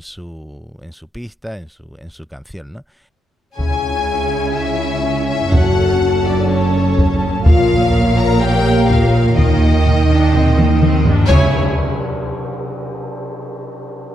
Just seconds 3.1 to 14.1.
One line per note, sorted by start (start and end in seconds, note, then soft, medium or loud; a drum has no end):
3.56 5.48 C#2 soft
3.56 5.48 C#3 soft
3.56 7.42 C#4 soft
3.56 5.48 E4 soft
3.56 4.51 G#4 medium
3.56 7.41 C#5 soft
3.56 4.50 G#5 medium
3.56 5.48 G#5 soft
3.56 taiko soft
4.54 5.26 E4 medium
4.54 5.26 E5 soft
5.27 5.51 E4 medium
5.27 5.51 E5 medium
5.51 7.41 F#1 soft
5.51 7.41 F#2 soft
5.51 6.24 F#4 medium
5.51 7.41 A4 soft
5.51 6.24 F#5 medium
5.51 7.41 A5 soft
5.51 taiko medium
6.26 6.49 D4 medium
6.26 6.49 D5 soft
6.49 7.21 C#4 medium
6.49 7.20 C#5 soft
6.98 taiko medium
7.45 9.34 A#1 medium
7.45 9.35 A#2 medium
7.45 9.78 A#3 medium
7.45 8.13 F4 medium
7.45 9.78 A#4 medium
7.45 9.34 C#5 medium
7.45 9.34 F5 medium
7.45 8.14 F5 medium
7.45 taiko medium
8.15 8.40 A#4 medium
8.15 8.41 A#5 medium
8.38 8.88 G4 medium
8.38 8.90 G5 medium
8.88 9.37 F4 medium
8.88 9.38 F5 medium
8.88 taiko medium
9.36 11.07 D#2 medium
9.36 11.07 D#3 medium
9.36 11.02 D#4 medium
9.36 11.07 D#5 medium
9.36 11.03 D#5 medium
9.36 11.06 G5 medium
9.36 taiko medium
9.85 10.08 A#3 medium
9.85 taiko low-mid medium
10.10 10.34 D4 medium
10.34 10.58 C4 medium
10.34 taiko low-mid medium
10.58 10.83 A#3 medium
10.58 taiko mid medium
10.82 11.06 C4 medium
10.82 taiko mid medium
11.06 11.31 D4 medium
11.06 taiko low medium
11.28 11.57 C#2 medium
11.28 11.57 C#3 medium
11.28 11.50 C#4 medium
11.28 11.58 E4 medium
11.28 11.56 C#5 medium
11.28 11.57 C#5 medium
11.28 11.58 C#5 medium
11.28 11.56 G#5 medium
11.28 taiko medium
11.28 tam-tam medium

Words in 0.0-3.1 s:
su, en su pista, en su, en su canción, ¿no?